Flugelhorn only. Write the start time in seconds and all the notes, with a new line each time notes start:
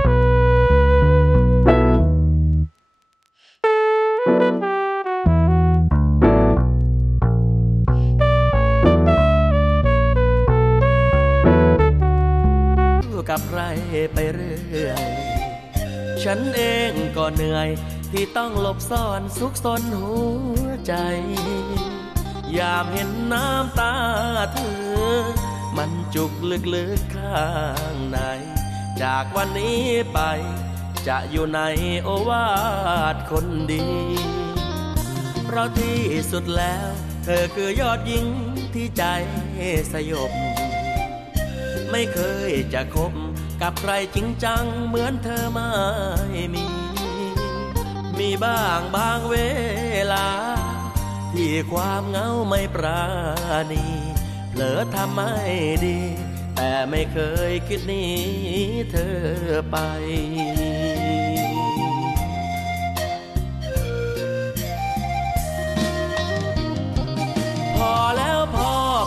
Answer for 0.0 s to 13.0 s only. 0.06 B4
3.64 A4
4.18 B4
4.40 B4
4.61 G4
5.04 F#4
5.26 E4
5.48 F#4
8.20 D5
8.53 C#5
8.85 D5
9.07 E5
9.51 D5
9.83 C#5
10.16 B4
10.48 A4
10.81 C#5
11.46 B4
11.79 A4
12.01 F#4
12.77 F#4
12.98 G4